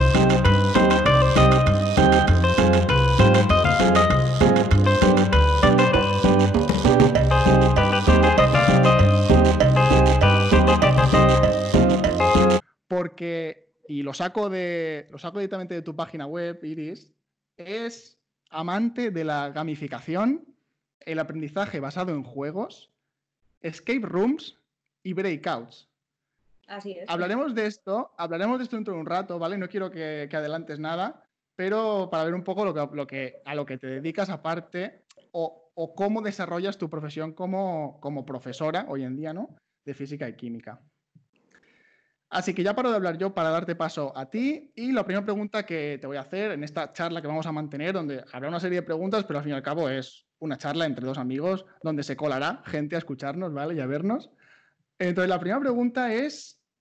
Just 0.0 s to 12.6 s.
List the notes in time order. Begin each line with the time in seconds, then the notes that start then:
0.00 C5
0.14 C2 C4 D#4 G4, high conga, high timbale, short guiro
0.29 high timbale, short guiro
0.45 G2 B4, high conga, high timbale, long guiro
0.75 D#2 C4 D#4 G4 C5, high conga, high timbale, low timbale, short guiro
0.90 C5, high timbale, short guiro
1.05 C2 D5, high conga, high timbale, long guiro
1.22 C5
1.36 C2 C4 D#4 G4 D#5, high conga, high timbale, short guiro
1.51 high timbale, short guiro
1.66 G2, high conga, high timbale, long guiro
1.82 D#5
1.97 D#2 C4 D#4 G4 G5, high conga, low conga, high timbale, short guiro
2.12 high timbale, short guiro
2.27 F2, high conga, high timbale, long guiro
2.44 C5
2.57 F2 C4 F4 G#4, high conga, high timbale, short guiro
2.73 high timbale, short guiro
2.88 C2 B4, high conga, high timbale, long guiro
3.18 G#2 C4 F4 G4 C5, high conga, high timbale, short guiro
3.34 C5, high timbale, short guiro
3.49 F2 D#5, high conga, high timbale, long guiro
3.64 F5, low conga
3.80 F2 C4 F4 G#4, high conga, high timbale, short guiro
3.95 D#5, high timbale, short guiro
4.10 C2, high conga, high timbale, long guiro
4.40 G#2 C4 F4 G#4, high conga, low conga, high timbale, low timbale, short guiro
4.56 high timbale, short guiro
4.71 G2, high conga, high timbale, long guiro
4.86 C5
5.01 G2 B3 D4 G4, high conga, high timbale, short guiro
5.17 high timbale, short guiro
5.32 D2 B4, high conga, high timbale, long guiro
5.62 B2 B3 D4 G4 D5, high conga, high timbale, short guiro
5.78 C5, high timbale, short guiro
5.93 G2 B4, high conga, high timbale, long guiro
6.23 G2 B3 D4 G4, high conga, short guiro
6.39 short guiro
6.54 D2, high conga, low timbale, long guiro
6.69 high conga
6.84 B2 B3 D4 G4, low timbale, short guiro
7.00 low conga, low timbale, short guiro
7.15 C2, cowbell, high conga, long guiro
7.31 G#4 C5
7.45 C2 C4 D#4 G4, high conga, short guiro
7.61 short guiro
7.76 G2 G4 B4, cowbell, high conga, long guiro
7.92 G4 B4
8.07 D#2 C4 D#4 G4 C5, high conga, low timbale, short guiro
8.23 G#4 C5, short guiro
8.38 C2 C5 D#5, cowbell, high conga, long guiro
8.53 D5 F5, low conga
8.68 C2 C4 D#4 G4, high conga, short guiro
8.83 C5 D#5, short guiro
8.99 G2, cowbell, high conga, long guiro
9.29 D#2 C4 D#4 G4, high conga, low conga, low timbale, short guiro
9.45 short guiro
9.60 C2, cowbell, high conga, long guiro
9.76 G#4 C5
9.90 C2 C4 D#4 G4, high conga, short guiro
10.06 short guiro
10.21 G2 G4 B4, cowbell, high conga, long guiro
10.51 D#2 C4 D#4 G4 C5, high conga, low timbale, short guiro
10.67 G#4 C5, short guiro
10.82 C2 G4 D5, cowbell, high conga, long guiro
10.98 G#4 C5, low conga
11.13 C2 C4 D#4 G4 C5 D#5, high conga, short guiro
11.29 short guiro
11.43 G2, cowbell, high conga, long guiro
11.74 D#2 C4 D#4 F4, high conga, low conga, low timbale, short guiro
11.89 short guiro
12.04 F2, cowbell, high conga, long guiro
12.20 G#4 C5
12.35 F2 C4 F4 G#4, high conga, short guiro
12.50 short guiro